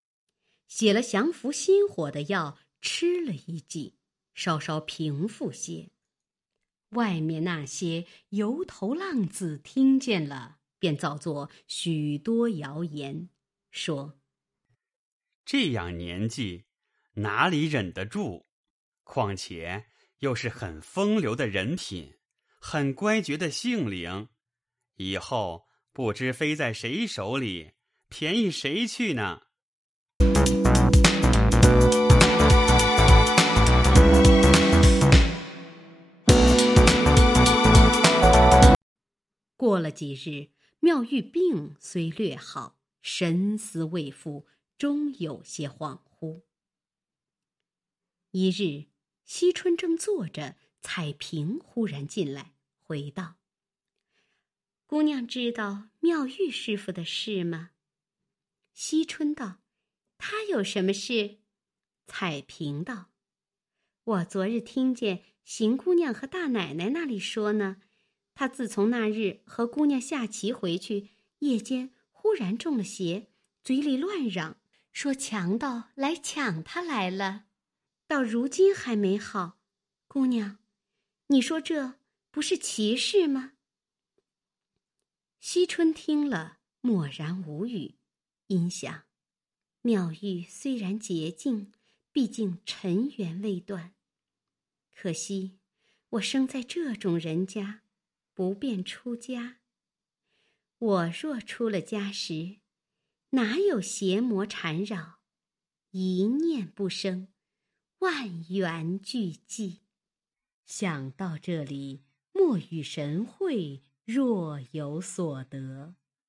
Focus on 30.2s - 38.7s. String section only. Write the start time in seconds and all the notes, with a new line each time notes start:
31.63 A4 F#5 B5 D6
33.96 G4 E5 C#6
36.30 A4 F#5 B5 D6
38.63 G4 E5 C#6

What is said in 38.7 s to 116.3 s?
过了几日，妙玉病虽略好，神思未复，终有些恍惚。一日，惜春正坐着，彩萍忽然进来，回道：“姑娘知道妙玉师傅的事吗？”惜春道：“他有什么事？”彩萍道：“我昨日听见。”邢姑娘和大奶奶那里说呢，她自从那日和姑娘下棋回去，夜间忽然中了邪，嘴里乱嚷，说强盗来抢她来了，到如今还没好。姑娘，你说这不是奇事吗？惜春听了，默然无语，因想：妙玉虽然洁净，毕竟尘缘未断。可惜，我生在这种人家，不便出家。我若出了家时，哪有邪魔缠绕？一念不生，万缘俱寂。想到这里，莫与神会若有所得，